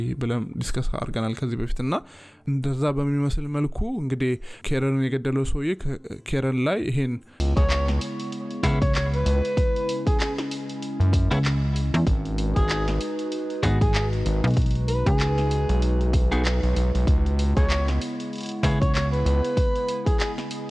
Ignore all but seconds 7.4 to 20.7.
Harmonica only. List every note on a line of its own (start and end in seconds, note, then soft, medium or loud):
7.57 7.63 G#4 medium
7.57 7.84 C#5 medium
8.82 8.90 C#5 medium
8.95 9.06 C#5 medium
9.14 10.00 B4 loud
10.07 10.15 G#4 medium
10.20 10.31 G#4 medium
12.56 12.84 G#4 loud
13.82 13.90 G#4 medium
13.94 14.06 G#4 medium
14.88 15.03 B4 medium
15.07 15.93 G#4 loud
17.57 17.66 G#4 medium
17.57 17.85 C#5 medium
18.82 18.90 C#5 medium
18.94 19.06 C#5 medium
19.13 19.99 B4 loud
20.06 20.15 G#4 medium
20.19 20.31 G#4 medium